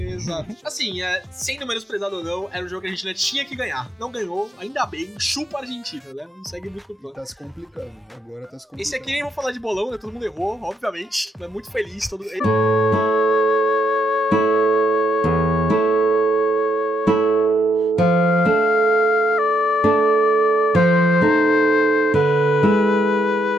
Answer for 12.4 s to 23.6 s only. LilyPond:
<<
  \new Staff \with { instrumentName = "Oboe" } { \time 12/8 \key d \dorian \tempo 4. = 43 cis''1~ cis''4. r8 | f''4. d''4. c''4. b'4. | }
  \new Staff \with { instrumentName = "Nylon-string guitar" } { \time 12/8 \key d \dorian a,8 <a e'>4. <a e'>4 e,8 <a e'>4. <a e'>4 | f8 <a d'>4. <a d'>4 f8 <a ees'>4 d8 <gis e'>4 | }
>>